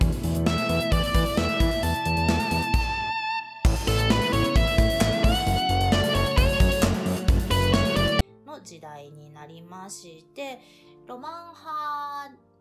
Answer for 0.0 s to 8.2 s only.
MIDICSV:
0, 0, Header, 1, 5, 480
1, 0, Start_track
1, 0, Key_signature, 3, "major"
1, 0, Tempo, 454545
1, 13, Time_signature, 4, 2, 24, 8
1, 8666, End_track
2, 0, Start_track
2, 0, Title_t, "Lead electric guitar"
2, 0, Program_c, 0, 29
2, 497, Note_on_c, 0, 76, 80
2, 941, Note_off_c, 0, 76, 0
2, 974, Note_on_c, 0, 74, 85
2, 1454, Note_on_c, 0, 76, 93
2, 1468, Note_off_c, 0, 74, 0
2, 1933, Note_on_c, 0, 81, 104
2, 1948, Note_off_c, 0, 76, 0
2, 3570, Note_off_c, 0, 81, 0
2, 4097, Note_on_c, 0, 69, 83
2, 4336, Note_on_c, 0, 71, 84
2, 4342, Note_off_c, 0, 69, 0
2, 4571, Note_off_c, 0, 71, 0
2, 4575, Note_on_c, 0, 73, 91
2, 4814, Note_on_c, 0, 76, 103
2, 4821, Note_off_c, 0, 73, 0
2, 5530, Note_off_c, 0, 76, 0
2, 5534, Note_on_c, 0, 78, 110
2, 6253, Note_on_c, 0, 74, 96
2, 6275, Note_off_c, 0, 78, 0
2, 6490, Note_off_c, 0, 74, 0
2, 6494, Note_on_c, 0, 73, 93
2, 6721, Note_off_c, 0, 73, 0
2, 6733, Note_on_c, 0, 73, 87
2, 7179, Note_off_c, 0, 73, 0
2, 7930, Note_on_c, 0, 71, 84
2, 8166, Note_off_c, 0, 71, 0
2, 8171, Note_on_c, 0, 73, 87
2, 8406, Note_off_c, 0, 73, 0
2, 8410, Note_on_c, 0, 74, 93
2, 8634, Note_off_c, 0, 74, 0
2, 8666, End_track
3, 0, Start_track
3, 0, Title_t, "String machine"
3, 0, Program_c, 1, 50
3, 0, Note_on_c, 1, 47, 78
3, 12, Note_on_c, 1, 69, 84
3, 13, Note_on_c, 1, 57, 73
3, 13, Note_on_c, 1, 64, 72
3, 14, Note_on_c, 1, 52, 72
3, 2850, Note_off_c, 1, 47, 0
3, 2864, Note_off_c, 1, 57, 0
3, 2864, Note_off_c, 1, 64, 0
3, 2864, Note_off_c, 1, 69, 0
3, 2865, Note_off_c, 1, 52, 0
3, 3852, Note_on_c, 1, 49, 81
3, 3852, Note_on_c, 1, 57, 76
3, 3853, Note_on_c, 1, 52, 73
3, 3853, Note_on_c, 1, 59, 73
3, 3853, Note_on_c, 1, 64, 86
3, 5753, Note_off_c, 1, 52, 0
3, 5753, Note_off_c, 1, 59, 0
3, 5753, Note_off_c, 1, 64, 0
3, 5773, Note_on_c, 1, 69, 87
3, 5774, Note_on_c, 1, 54, 74
3, 5775, Note_on_c, 1, 66, 76
3, 7654, Note_off_c, 1, 49, 0
3, 7674, Note_off_c, 1, 54, 0
3, 7674, Note_off_c, 1, 69, 0
3, 7696, Note_on_c, 1, 50, 83
3, 7696, Note_on_c, 1, 54, 76
3, 7696, Note_on_c, 1, 64, 75
3, 8666, Note_off_c, 1, 50, 0
3, 8666, Note_off_c, 1, 54, 0
3, 8666, Note_off_c, 1, 57, 0
3, 8666, Note_off_c, 1, 64, 0
3, 8666, Note_off_c, 1, 66, 0
3, 8666, End_track
4, 0, Start_track
4, 0, Title_t, "Analog synth bass"
4, 0, Program_c, 2, 38
4, 11, Note_on_c, 2, 40, 102
4, 121, Note_off_c, 2, 40, 0
4, 253, Note_on_c, 2, 40, 99
4, 362, Note_off_c, 2, 40, 0
4, 374, Note_on_c, 2, 40, 93
4, 482, Note_off_c, 2, 40, 0
4, 493, Note_on_c, 2, 40, 93
4, 602, Note_off_c, 2, 40, 0
4, 735, Note_on_c, 2, 40, 107
4, 843, Note_off_c, 2, 40, 0
4, 970, Note_on_c, 2, 40, 98
4, 1081, Note_off_c, 2, 40, 0
4, 1209, Note_on_c, 2, 52, 100
4, 1320, Note_off_c, 2, 52, 0
4, 1454, Note_on_c, 2, 40, 93
4, 1562, Note_off_c, 2, 40, 0
4, 1693, Note_on_c, 2, 52, 99
4, 1802, Note_off_c, 2, 52, 0
4, 1934, Note_on_c, 2, 40, 107
4, 2043, Note_off_c, 2, 40, 0
4, 2173, Note_on_c, 2, 40, 96
4, 2282, Note_off_c, 2, 40, 0
4, 2294, Note_on_c, 2, 40, 92
4, 2403, Note_off_c, 2, 40, 0
4, 2412, Note_on_c, 2, 40, 104
4, 2522, Note_off_c, 2, 40, 0
4, 2654, Note_on_c, 2, 40, 98
4, 2763, Note_off_c, 2, 40, 0
4, 3853, Note_on_c, 2, 33, 113
4, 3962, Note_off_c, 2, 33, 0
4, 4094, Note_on_c, 2, 33, 98
4, 4203, Note_off_c, 2, 33, 0
4, 4212, Note_on_c, 2, 33, 91
4, 4322, Note_off_c, 2, 33, 0
4, 4332, Note_on_c, 2, 33, 101
4, 4442, Note_off_c, 2, 33, 0
4, 4571, Note_on_c, 2, 33, 98
4, 4681, Note_off_c, 2, 33, 0
4, 4812, Note_on_c, 2, 33, 103
4, 4921, Note_off_c, 2, 33, 0
4, 5051, Note_on_c, 2, 45, 99
4, 5161, Note_off_c, 2, 45, 0
4, 5294, Note_on_c, 2, 33, 102
4, 5402, Note_off_c, 2, 33, 0
4, 5535, Note_on_c, 2, 45, 99
4, 5643, Note_off_c, 2, 45, 0
4, 5772, Note_on_c, 2, 30, 109
4, 5882, Note_off_c, 2, 30, 0
4, 6012, Note_on_c, 2, 30, 96
4, 6122, Note_off_c, 2, 30, 0
4, 6131, Note_on_c, 2, 30, 98
4, 6241, Note_off_c, 2, 30, 0
4, 6251, Note_on_c, 2, 30, 107
4, 6361, Note_off_c, 2, 30, 0
4, 6491, Note_on_c, 2, 30, 103
4, 6601, Note_off_c, 2, 30, 0
4, 6731, Note_on_c, 2, 30, 110
4, 6841, Note_off_c, 2, 30, 0
4, 6971, Note_on_c, 2, 42, 101
4, 7081, Note_off_c, 2, 42, 0
4, 7211, Note_on_c, 2, 30, 107
4, 7321, Note_off_c, 2, 30, 0
4, 7451, Note_on_c, 2, 42, 99
4, 7561, Note_off_c, 2, 42, 0
4, 7691, Note_on_c, 2, 30, 108
4, 7801, Note_off_c, 2, 30, 0
4, 7931, Note_on_c, 2, 30, 105
4, 8041, Note_off_c, 2, 30, 0
4, 8050, Note_on_c, 2, 30, 100
4, 8161, Note_off_c, 2, 30, 0
4, 8171, Note_on_c, 2, 30, 100
4, 8281, Note_off_c, 2, 30, 0
4, 8410, Note_on_c, 2, 30, 99
4, 8521, Note_off_c, 2, 30, 0
4, 8666, End_track
5, 0, Start_track
5, 0, Title_t, "Drums"
5, 11, Note_on_c, 9, 36, 116
5, 11, Note_on_c, 9, 42, 65
5, 116, Note_off_c, 9, 42, 0
5, 117, Note_off_c, 9, 36, 0
5, 132, Note_on_c, 9, 42, 49
5, 237, Note_off_c, 9, 42, 0
5, 248, Note_on_c, 9, 42, 73
5, 354, Note_off_c, 9, 42, 0
5, 368, Note_on_c, 9, 42, 58
5, 474, Note_off_c, 9, 42, 0
5, 490, Note_on_c, 9, 38, 119
5, 596, Note_off_c, 9, 38, 0
5, 613, Note_on_c, 9, 42, 61
5, 718, Note_off_c, 9, 42, 0
5, 732, Note_on_c, 9, 42, 76
5, 838, Note_off_c, 9, 42, 0
5, 850, Note_on_c, 9, 42, 57
5, 956, Note_off_c, 9, 42, 0
5, 970, Note_on_c, 9, 36, 88
5, 972, Note_on_c, 9, 42, 68
5, 1076, Note_off_c, 9, 36, 0
5, 1078, Note_off_c, 9, 42, 0
5, 1093, Note_on_c, 9, 42, 53
5, 1199, Note_off_c, 9, 42, 0
5, 1209, Note_on_c, 9, 36, 89
5, 1209, Note_on_c, 9, 42, 69
5, 1315, Note_off_c, 9, 36, 0
5, 1315, Note_off_c, 9, 42, 0
5, 1332, Note_on_c, 9, 42, 58
5, 1437, Note_off_c, 9, 42, 0
5, 1451, Note_on_c, 9, 38, 114
5, 1556, Note_off_c, 9, 38, 0
5, 1571, Note_on_c, 9, 42, 47
5, 1677, Note_off_c, 9, 42, 0
5, 1692, Note_on_c, 9, 42, 85
5, 1693, Note_on_c, 9, 36, 90
5, 1798, Note_off_c, 9, 42, 0
5, 1799, Note_off_c, 9, 36, 0
5, 1809, Note_on_c, 9, 42, 53
5, 1914, Note_off_c, 9, 42, 0
5, 1932, Note_on_c, 9, 42, 67
5, 2037, Note_off_c, 9, 42, 0
5, 2052, Note_on_c, 9, 42, 51
5, 2158, Note_off_c, 9, 42, 0
5, 2170, Note_on_c, 9, 42, 78
5, 2276, Note_off_c, 9, 42, 0
5, 2291, Note_on_c, 9, 42, 58
5, 2396, Note_off_c, 9, 42, 0
5, 2414, Note_on_c, 9, 38, 126
5, 2519, Note_off_c, 9, 38, 0
5, 2534, Note_on_c, 9, 42, 59
5, 2639, Note_off_c, 9, 42, 0
5, 2652, Note_on_c, 9, 42, 80
5, 2757, Note_off_c, 9, 42, 0
5, 2771, Note_on_c, 9, 42, 54
5, 2877, Note_off_c, 9, 42, 0
5, 2891, Note_on_c, 9, 49, 90
5, 2892, Note_on_c, 9, 36, 106
5, 2997, Note_off_c, 9, 36, 0
5, 2997, Note_off_c, 9, 49, 0
5, 3852, Note_on_c, 9, 36, 120
5, 3852, Note_on_c, 9, 49, 104
5, 3958, Note_off_c, 9, 36, 0
5, 3958, Note_off_c, 9, 49, 0
5, 3973, Note_on_c, 9, 42, 52
5, 4078, Note_off_c, 9, 42, 0
5, 4091, Note_on_c, 9, 42, 77
5, 4197, Note_off_c, 9, 42, 0
5, 4210, Note_on_c, 9, 42, 61
5, 4315, Note_off_c, 9, 42, 0
5, 4333, Note_on_c, 9, 38, 127
5, 4439, Note_off_c, 9, 38, 0
5, 4453, Note_on_c, 9, 42, 64
5, 4558, Note_off_c, 9, 42, 0
5, 4574, Note_on_c, 9, 42, 83
5, 4679, Note_off_c, 9, 42, 0
5, 4692, Note_on_c, 9, 42, 61
5, 4797, Note_off_c, 9, 42, 0
5, 4812, Note_on_c, 9, 36, 97
5, 4814, Note_on_c, 9, 42, 74
5, 4917, Note_off_c, 9, 36, 0
5, 4920, Note_off_c, 9, 42, 0
5, 4936, Note_on_c, 9, 42, 54
5, 5042, Note_off_c, 9, 42, 0
5, 5051, Note_on_c, 9, 36, 94
5, 5051, Note_on_c, 9, 42, 75
5, 5156, Note_off_c, 9, 42, 0
5, 5157, Note_off_c, 9, 36, 0
5, 5174, Note_on_c, 9, 42, 63
5, 5280, Note_off_c, 9, 42, 0
5, 5293, Note_on_c, 9, 38, 118
5, 5293, Note_on_c, 9, 39, 94
5, 5399, Note_off_c, 9, 38, 0
5, 5399, Note_off_c, 9, 39, 0
5, 5413, Note_on_c, 9, 42, 50
5, 5519, Note_off_c, 9, 42, 0
5, 5535, Note_on_c, 9, 36, 96
5, 5535, Note_on_c, 9, 46, 90
5, 5640, Note_off_c, 9, 36, 0
5, 5640, Note_off_c, 9, 46, 0
5, 5650, Note_on_c, 9, 42, 56
5, 5755, Note_off_c, 9, 42, 0
5, 5773, Note_on_c, 9, 42, 70
5, 5878, Note_off_c, 9, 42, 0
5, 5893, Note_on_c, 9, 42, 52
5, 5998, Note_off_c, 9, 42, 0
5, 6011, Note_on_c, 9, 42, 78
5, 6116, Note_off_c, 9, 42, 0
5, 6132, Note_on_c, 9, 42, 61
5, 6238, Note_off_c, 9, 42, 0
5, 6252, Note_on_c, 9, 38, 127
5, 6358, Note_off_c, 9, 38, 0
5, 6375, Note_on_c, 9, 42, 67
5, 6481, Note_off_c, 9, 42, 0
5, 6494, Note_on_c, 9, 42, 81
5, 6600, Note_off_c, 9, 42, 0
5, 6612, Note_on_c, 9, 42, 59
5, 6718, Note_off_c, 9, 42, 0
5, 6732, Note_on_c, 9, 36, 99
5, 6735, Note_on_c, 9, 42, 75
5, 6838, Note_off_c, 9, 36, 0
5, 6841, Note_off_c, 9, 42, 0
5, 6856, Note_on_c, 9, 42, 57
5, 6961, Note_off_c, 9, 42, 0
5, 6971, Note_on_c, 9, 36, 98
5, 6971, Note_on_c, 9, 42, 75
5, 7076, Note_off_c, 9, 42, 0
5, 7077, Note_off_c, 9, 36, 0
5, 7095, Note_on_c, 9, 42, 62
5, 7200, Note_off_c, 9, 42, 0
5, 7212, Note_on_c, 9, 38, 114
5, 7212, Note_on_c, 9, 39, 96
5, 7318, Note_off_c, 9, 38, 0
5, 7318, Note_off_c, 9, 39, 0
5, 7333, Note_on_c, 9, 42, 50
5, 7438, Note_off_c, 9, 42, 0
5, 7454, Note_on_c, 9, 46, 87
5, 7560, Note_off_c, 9, 46, 0
5, 7568, Note_on_c, 9, 42, 55
5, 7674, Note_off_c, 9, 42, 0
5, 7690, Note_on_c, 9, 42, 73
5, 7692, Note_on_c, 9, 36, 121
5, 7796, Note_off_c, 9, 42, 0
5, 7798, Note_off_c, 9, 36, 0
5, 7811, Note_on_c, 9, 42, 50
5, 7917, Note_off_c, 9, 42, 0
5, 7929, Note_on_c, 9, 42, 83
5, 8035, Note_off_c, 9, 42, 0
5, 8049, Note_on_c, 9, 42, 62
5, 8155, Note_off_c, 9, 42, 0
5, 8169, Note_on_c, 9, 38, 127
5, 8275, Note_off_c, 9, 38, 0
5, 8292, Note_on_c, 9, 42, 65
5, 8397, Note_off_c, 9, 42, 0
5, 8410, Note_on_c, 9, 42, 82
5, 8516, Note_off_c, 9, 42, 0
5, 8529, Note_on_c, 9, 42, 59
5, 8634, Note_off_c, 9, 42, 0
5, 8666, End_track
0, 0, End_of_file